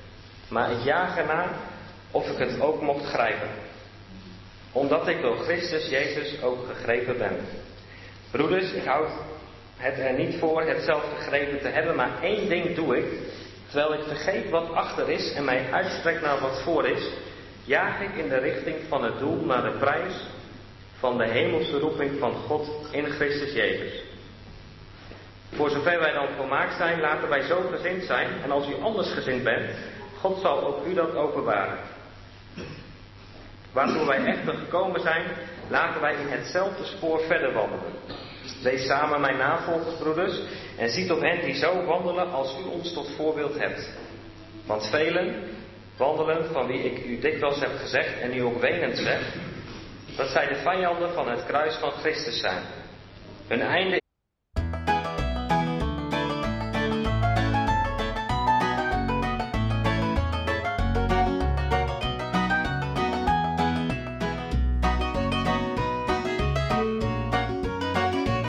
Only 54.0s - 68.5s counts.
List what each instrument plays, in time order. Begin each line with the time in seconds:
54.56 upright bass E2, steel-string acoustic guitar E2, five-string banjo E4
54.73 five-string banjo E4
54.87 steel-string acoustic guitar E3 G#3 B3 E4, mandolin B3 E4 B4 G#5, five-string banjo B3
55.04 five-string banjo E4, mandolin D5
55.18 upright bass B1, steel-string acoustic guitar B2, five-string banjo E4, mandolin E5
55.36 five-string banjo B3
55.49 steel-string acoustic guitar E3 G#3 B3 E4, mandolin B3 E4 B4 G#5, five-string banjo E4
55.67 five-string banjo B3
55.80 upright bass D2, steel-string acoustic guitar D3, five-string banjo A3
55.98 five-string banjo D4
56.11 steel-string acoustic guitar D3 A3 D4 E4, mandolin A3 E4 B4 D5 A5, five-string banjo A3
56.29 five-string banjo D4, mandolin D5
56.43 upright bass A1, steel-string acoustic guitar A2, five-string banjo E4, mandolin E5
56.61 five-string banjo A4
56.73 steel-string acoustic guitar D3 A3 D4 E4, mandolin A3 E4 D5 A5, five-string banjo A3
56.91 five-string banjo A4, mandolin D#5
57.04 upright bass A1, steel-string acoustic guitar A2, five-string banjo A3, mandolin E5
57.22 five-string banjo C#4, mandolin F5
57.36 steel-string acoustic guitar E3 A3 C#4 E4, mandolin A3 E4 C#5 F#5 A5, five-string banjo A3
57.53 five-string banjo C#4, mandolin G#5
57.67 upright bass E1, steel-string acoustic guitar G#2, five-string banjo E4, mandolin A5
57.84 five-string banjo A4, mandolin C#5
57.98 steel-string acoustic guitar A2, mandolin A3 E4 C#5 E5 A5, five-string banjo A3
58.16 five-string banjo A4, mandolin A5
58.29 upright bass B1, steel-string acoustic guitar B2, five-string banjo B3, mandolin B5
58.46 five-string banjo D#4, mandolin A5
58.60 steel-string acoustic guitar F#3 B3 D#4 F#4, mandolin B3 F#4 D#5 G#5 B5, five-string banjo B3
58.77 five-string banjo D#4, steel-string acoustic guitar D#4 F#4, mandolin G5
58.91 upright bass F#1, steel-string acoustic guitar C#3, five-string banjo F#4, mandolin F#5
59.08 five-string banjo A4, mandolin B4
59.22 steel-string acoustic guitar B2, five-string banjo B3, mandolin B3 F#4 D#5 B5
59.40 five-string banjo A4, mandolin F#5
59.54 upright bass A1, steel-string acoustic guitar A2, five-string banjo A3, mandolin E5
59.70 five-string banjo C#4, mandolin D#5
59.84 steel-string acoustic guitar E3 A3 C#4 E4, mandolin A3 E4 C#5 A5, five-string banjo E4
60.02 five-string banjo A4, mandolin B4
60.16 upright bass E2, steel-string acoustic guitar A2, five-string banjo C#4, mandolin C#5
60.32 five-string banjo A4, mandolin D#5
60.47 steel-string acoustic guitar G#2, mandolin A3 E4 C#5 E5 A5, five-string banjo E4
60.64 five-string banjo A3, mandolin F5
60.78 upright bass F#1, steel-string acoustic guitar F#2, five-string banjo C#4, mandolin F#5
60.95 five-string banjo F#4, mandolin A#4
61.09 steel-string acoustic guitar F#3 A#3 C#4 F#4, mandolin A#3 F#4 C#5 F#5, five-string banjo A#3
61.26 five-string banjo C#4, steel-string acoustic guitar C#4 F#4
61.40 upright bass C#2, steel-string acoustic guitar G#2, five-string banjo F#4
61.57 five-string banjo A#3, mandolin F#4
61.71 steel-string acoustic guitar A#2, mandolin A#3 F#4 A#4 C#5 F#5, five-string banjo F#4
61.88 five-string banjo A#3, mandolin C#5
62.01 upright bass B1, steel-string acoustic guitar B2, five-string banjo B3, mandolin D#5
62.19 five-string banjo D#4, mandolin E5
62.33 steel-string acoustic guitar F#3 B3 D#4 F#4, five-string banjo B3, mandolin B3 F#4 D#5 F#5 B5
62.50 five-string banjo D#4, mandolin G5
62.65 upright bass C#2, steel-string acoustic guitar F#2, five-string banjo F#4, mandolin F#5
62.82 five-string banjo A4, mandolin B4
62.96 upright bass D#2, steel-string acoustic guitar F#3 B3 D#4 F#4, five-string banjo B3, mandolin B3 F#4 D#5 B5
63.13 five-string banjo A4, mandolin F#5
63.27 upright bass E2, steel-string acoustic guitar E2, five-string banjo B3, mandolin G#5
63.44 five-string banjo E4
63.57 steel-string acoustic guitar E3 G#3 B3 E4, mandolin B3 E4 B4 F#5 G#5, five-string banjo E4
63.75 five-string banjo E4, mandolin D#5
63.89 upright bass B1, steel-string acoustic guitar B2, five-string banjo E4, mandolin E5
64.07 five-string banjo E4
64.20 steel-string acoustic guitar E3 G#3 B3 E4, mandolin B3 E4 B4 G#5, five-string banjo E4
64.38 five-string banjo B3
64.51 upright bass B1, steel-string acoustic guitar B2
64.82 steel-string acoustic guitar F#3 B3 D#4 F#4, mandolin B3 F#4 D#5 B5, five-string banjo B3 D#4 F#4
64.99 steel-string acoustic guitar D#4 F#4, fiddle F#4, mandolin D#5
65.14 upright bass F#1, steel-string acoustic guitar F#2, fiddle F#4, mandolin C#5
65.32 fiddle F#4, mandolin D#5
65.45 steel-string acoustic guitar F#3 B3 D#4 F#4, mandolin B3 F#4 C#5 D#5 B5, five-string banjo B3 D#4 F#4, fiddle F#4
65.77 upright bass B1, steel-string acoustic guitar B2, fiddle D#4, mandolin B4
66.07 upright bass D#2, steel-string acoustic guitar F#3 B3 D#4 F#4, mandolin B3 F#4 D#5 B5, five-string banjo B3 D#4 F#4
66.24 steel-string acoustic guitar D#4 F#4, fiddle G#4, mandolin E5
66.39 upright bass C#2, steel-string acoustic guitar G#3, fiddle F#4, mandolin D#5
66.56 fiddle G#4, mandolin E5
66.70 upright bass B1, steel-string acoustic guitar A3, mandolin B3 F#4 D#5 B5, five-string banjo B3 D#4 F#4, fiddle F#4
67.01 upright bass A#1, steel-string acoustic guitar A#3, fiddle F#4, mandolin C#5
67.32 steel-string acoustic guitar A#3 C#4 F#4, mandolin A#3 F#4 C#5 F#5, five-string banjo A#3 C#4 F#4
67.49 steel-string acoustic guitar C#4 F#4
67.63 upright bass F#2, steel-string acoustic guitar C#4, fiddle C#4, mandolin A#4
67.81 fiddle D#4, mandolin B4
67.94 steel-string acoustic guitar A#3 C#4 F#4, mandolin A#3 F#4 C#5 F#5, five-string banjo A#3 C#4 F#4, fiddle F#4
68.12 steel-string acoustic guitar C#4 F#4, fiddle E4, mandolin D5
68.26 upright bass A#1, steel-string acoustic guitar A#3, fiddle F#4, mandolin C#5
68.43 fiddle D#4, mandolin B4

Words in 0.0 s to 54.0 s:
maar ik jaag ernaar of ik het ook mocht grijpen. Omdat ik door Christus Jezus ook gegrepen ben. Broeders, ik houd het er niet voor het zelf gegrepen te hebben, maar één ding doe ik, Terwijl ik vergeet wat achter is en mij uitstrek naar wat voor is, jaag ik in de richting van het doel naar de prijs van de hemelse roeping van God in Christus Jezus. Voor zover wij dan volmaakt zijn, laten wij zo gezind zijn. En als u anders gezind bent, God zal ook u dat openbaren. Waartoe wij echter gekomen zijn, laten wij in hetzelfde spoor verder wandelen. Wees samen mijn navolgers, broeders, en ziet op hen die zo wandelen als u ons tot voorbeeld hebt. Want velen wandelen, van wie ik u dikwijls heb gezegd en u ook wenend zeg, dat zij de vijanden van het kruis van Christus zijn. Hun einde